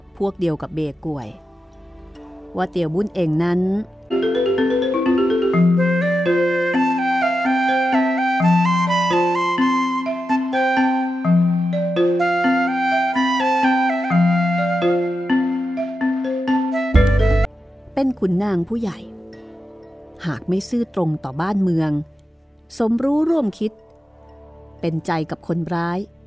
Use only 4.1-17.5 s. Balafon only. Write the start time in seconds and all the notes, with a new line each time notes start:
Already playing: F4
4.11 G4
4.23 A4
4.35 B4
4.46 G4
4.58 C4 A4
4.70 B4
4.82 C5
4.94 E4
5.06 C4 F4
5.18 G4
5.30 A4
5.42 G4
5.54 F3
6.02 D5
6.26 F4 C5
6.74 C4
7.21 E5
7.45 C4
7.69 C5
7.92 C4 A5
8.40 F3
8.87 D5
9.11 F4 C5
9.58 C4
10.06 E5
10.30 C4
10.53 C5
10.77 C4 A5
11.25 F3
11.73 D5
11.96 F4 C5
12.44 C4
12.91 E5
13.16 C4
13.40 C5
13.63 C4 A5
14.10 F3
14.58 D5
14.82 F4 C5
15.30 C4
15.77 E5
16.01 C4
16.25 C5
16.48 C4 A5
16.95 G3 B4
17.19 A4